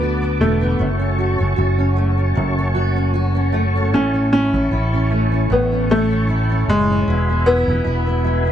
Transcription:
Already playing: fretless electric bass D2, steel-string acoustic guitar D3 A3 B3, upright piano B3, tonewheel organ F#4 B4 A5 D6
0.01 steel-string acoustic guitar F#4
0.22 steel-string acoustic guitar B3
0.41 fretless electric bass E1, upright piano A3, steel-string acoustic guitar A3
0.61 steel-string acoustic guitar B3
0.79 fretless electric bass F#1, steel-string acoustic guitar F#2, tonewheel organ C#5 C#6
0.99 steel-string acoustic guitar C#4
1.19 steel-string acoustic guitar F#4
1.38 fretless electric bass F#1, steel-string acoustic guitar C#4
1.56 fretless electric bass F#1, steel-string acoustic guitar F#4
1.78 steel-string acoustic guitar C#4
1.97 steel-string acoustic guitar A3
2.18 steel-string acoustic guitar C#4
2.35 fretless electric bass F#1, steel-string acoustic guitar F#2
2.58 steel-string acoustic guitar C#4
2.74 steel-string acoustic guitar F#4
2.96 steel-string acoustic guitar C#4
3.14 steel-string acoustic guitar F#4
3.35 steel-string acoustic guitar C#4
3.53 steel-string acoustic guitar A3
3.76 steel-string acoustic guitar C#4
3.92 fretless electric bass A1, steel-string acoustic guitar A2, upright piano C#4, tonewheel organ E4 C#6
4.14 steel-string acoustic guitar C#4
4.33 upright piano C#4, steel-string acoustic guitar E4
4.54 fretless electric bass A1, steel-string acoustic guitar C#4
4.71 fretless electric bass A1, steel-string acoustic guitar E4
4.93 steel-string acoustic guitar C#4
5.11 steel-string acoustic guitar A3
5.32 steel-string acoustic guitar C#4
5.50 fretless electric bass A1, steel-string acoustic guitar A2, upright piano B3
5.72 steel-string acoustic guitar C#4
5.90 upright piano A3, steel-string acoustic guitar E4
6.11 steel-string acoustic guitar C#4
6.28 steel-string acoustic guitar E4
6.50 steel-string acoustic guitar C#4
6.68 fretless electric bass F#1, upright piano G#3
6.90 steel-string acoustic guitar C#4
7.08 fretless electric bass E1, steel-string acoustic guitar E2, tonewheel organ F#4 E5 G#5 B5
7.29 steel-string acoustic guitar B3
7.46 upright piano B3, steel-string acoustic guitar E4
7.68 fretless electric bass E1, steel-string acoustic guitar B3
7.84 fretless electric bass E1, steel-string acoustic guitar E4
8.07 steel-string acoustic guitar B3
8.24 steel-string acoustic guitar G#3
8.45 steel-string acoustic guitar B3

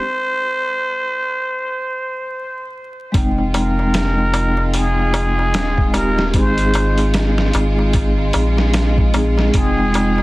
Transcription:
Already playing: muted trumpet C5
3.12 sub bass F1, vibraphone G#3 C4 D#4, violin section G#3 F4, synth drone G#3, kick, closed hi-hat, darbuka tek
3.17 vibraphone G5
3.38 darbuka tek
3.54 muted trumpet A#4, closed hi-hat, darbuka tek
3.79 darbuka tek
3.94 snare, closed hi-hat, darbuka tek
4.18 darbuka tek
4.34 closed hi-hat, darbuka tek
4.57 darbuka tek
4.74 muted trumpet G#4, closed hi-hat, darbuka tek
4.98 darbuka tek
5.14 closed hi-hat, darbuka tek
5.39 darbuka tek
5.54 sub bass D#1, snare, closed hi-hat, darbuka tek
5.77 kick, darbuka tek
5.92 vibraphone G#3 C4 D#4 G4, muted trumpet A#4, closed hi-hat, darbuka tek
6.18 snare, darbuka tek
6.31 sub bass G#1, vibraphone G#3 C4 D#4, kick, closed hi-hat, darbuka tek
6.35 vibraphone G#4, muted trumpet C5
6.58 closed hi-hat, darbuka tek
6.74 closed hi-hat, darbuka tek
6.98 closed hi-hat, darbuka tek
7.14 snare, closed hi-hat, darbuka tek
7.38 snare, darbuka tek
7.53 sub bass G#1, closed hi-hat, darbuka tek
7.79 darbuka tek
7.93 kick, closed hi-hat, darbuka tek
8.18 darbuka tek
8.33 sub bass A#1, closed hi-hat, darbuka tek
8.57 snare, darbuka tek
8.73 snare, closed hi-hat, darbuka tek
8.98 kick, darbuka tek
9.13 sub bass A#1, vibraphone G#3 C4 D#4 G#4, closed hi-hat, darbuka tek
9.38 snare, darbuka tek
9.52 sub bass F1, vibraphone G#3 C4 D#4, kick, closed hi-hat, darbuka tek
9.57 muted trumpet G#4, vibraphone G5
9.78 darbuka tek
9.94 closed hi-hat, darbuka tek
10.18 darbuka tek

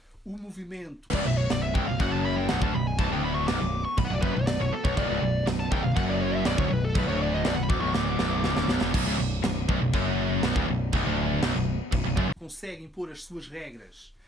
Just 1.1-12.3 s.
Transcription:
1.13 picked electric bass C#1, distorted electric guitar C#2, lead electric guitar D5, kick
1.25 picked electric bass B0, distorted electric guitar B1, lead electric guitar E5
1.37 lead electric guitar C#5
1.50 picked electric bass B0, distorted electric guitar B1, lead electric guitar D5, snare, china
1.63 lead electric guitar E5
1.74 picked electric bass B0, distorted electric guitar B1, lead electric guitar G5, kick
1.87 picked electric bass B0, distorted electric guitar B1, lead electric guitar F5
2.00 picked electric bass F#1, distorted electric guitar F#2, lead electric guitar F#5, kick, china
2.12 lead electric guitar A5
2.25 lead electric guitar B5
2.36 lead electric guitar G5
2.49 picked electric bass B0, distorted electric guitar B1, lead electric guitar F#5, snare, china
2.62 picked electric bass D1, distorted electric guitar D2, lead electric guitar A5, kick
2.74 picked electric bass B0, distorted electric guitar B1, lead electric guitar B5
2.87 lead electric guitar G#5
2.98 picked electric bass B0, distorted electric guitar B1, lead electric guitar A5, kick, china
3.11 picked electric bass D1, distorted electric guitar D2, lead electric guitar G5
3.24 lead electric guitar B5
3.35 lead electric guitar C#6
3.47 picked electric bass B0, distorted electric guitar B1, lead electric guitar D6, snare, china
3.61 picked electric bass B0, distorted electric guitar B1
3.85 lead electric guitar C#6
3.97 picked electric bass B0, distorted electric guitar B1, lead electric guitar B5, kick, china
4.05 lead electric guitar F#5
4.10 picked electric bass B0, distorted electric guitar B1, lead electric guitar D5
4.21 picked electric bass F#1, distorted electric guitar F#2, lead electric guitar B4, kick
4.35 picked electric bass B0, distorted electric guitar B1, lead electric guitar C#5
4.47 lead electric guitar D5, snare, china
4.60 picked electric bass B0, distorted electric guitar B1, lead electric guitar C#5
4.72 lead electric guitar A4, muted picked electric bass stroke, muted distorted electric guitar stroke
4.84 picked electric bass B0, distorted electric guitar B1, lead electric guitar C#5, kick
4.96 picked electric bass B0, distorted electric guitar B1, lead electric guitar D5, kick, china
5.10 picked electric bass C#1, distorted electric guitar C#2
5.22 picked electric bass B0, distorted electric guitar B1
5.46 picked electric bass B0, distorted electric guitar B1, snare, china
5.60 lead electric guitar A5
5.71 picked electric bass B0, distorted electric guitar B1, lead electric guitar G5, kick
5.84 picked electric bass B0, distorted electric guitar B1, lead electric guitar F5
5.96 picked electric bass F#1, distorted electric guitar F#2, lead electric guitar F#5, kick, china
6.10 lead electric guitar D5
6.21 lead electric guitar C#5
6.35 lead electric guitar E5
6.45 picked electric bass B0, distorted electric guitar B1, lead electric guitar D5, snare, china
6.57 picked electric bass D1, distorted electric guitar D2, lead electric guitar C#5, kick
6.70 picked electric bass B0, distorted electric guitar B1, lead electric guitar B4
6.85 lead electric guitar A4
6.94 picked electric bass B0, distorted electric guitar B1, lead electric guitar B4, kick, china
7.07 picked electric bass D1, distorted electric guitar D2, lead electric guitar C#5
7.22 lead electric guitar D5
7.35 lead electric guitar D#5
7.44 picked electric bass B0, distorted electric guitar B1, lead electric guitar D5, snare, china
7.54 picked electric bass B0, distorted electric guitar B1, lead electric guitar F#5
7.63 lead electric guitar B5
7.69 picked electric bass D1, distorted electric guitar D2, lead electric guitar D6, kick
7.81 picked electric bass B0, distorted electric guitar B1, lead electric guitar C#6
7.94 picked electric bass D1, distorted electric guitar D2, lead electric guitar D6, snare
8.19 picked electric bass B0, distorted electric guitar B1, snare
8.44 picked electric bass C#1, distorted electric guitar C#2, snare
8.56 picked electric bass D1, distorted electric guitar D2, snare
8.68 picked electric bass B0, distorted electric guitar B1, snare
8.81 picked electric bass E1, distorted electric guitar E2, snare
8.94 picked electric bass B0, distorted electric guitar B1, kick, crash, china
9.05 picked electric bass C#1, distorted electric guitar C#2
9.18 picked electric bass B0, distorted electric guitar B1
9.43 picked electric bass B0, distorted electric guitar B1, snare, china
9.68 picked electric bass B0, distorted electric guitar B1, kick
9.80 picked electric bass B0, distorted electric guitar B1
9.93 picked electric bass F#1, distorted electric guitar F#2, kick, china
10.42 picked electric bass B0, distorted electric guitar B1, snare, china
10.56 picked electric bass D1, distorted electric guitar D2, kick
10.67 picked electric bass B0, distorted electric guitar B1
10.93 picked electric bass B0, distorted electric guitar B1, kick, china
11.05 picked electric bass D1, distorted electric guitar D2
11.43 picked electric bass B0, distorted electric guitar B1, snare, china
11.56 picked electric bass B0, distorted electric guitar B1
11.92 picked electric bass B0, distorted electric guitar B1, kick, china
12.04 picked electric bass B0, distorted electric guitar B1
12.17 picked electric bass F#1, distorted electric guitar F#2, kick
12.30 picked electric bass B0

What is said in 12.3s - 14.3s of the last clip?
consegue impor as suas regras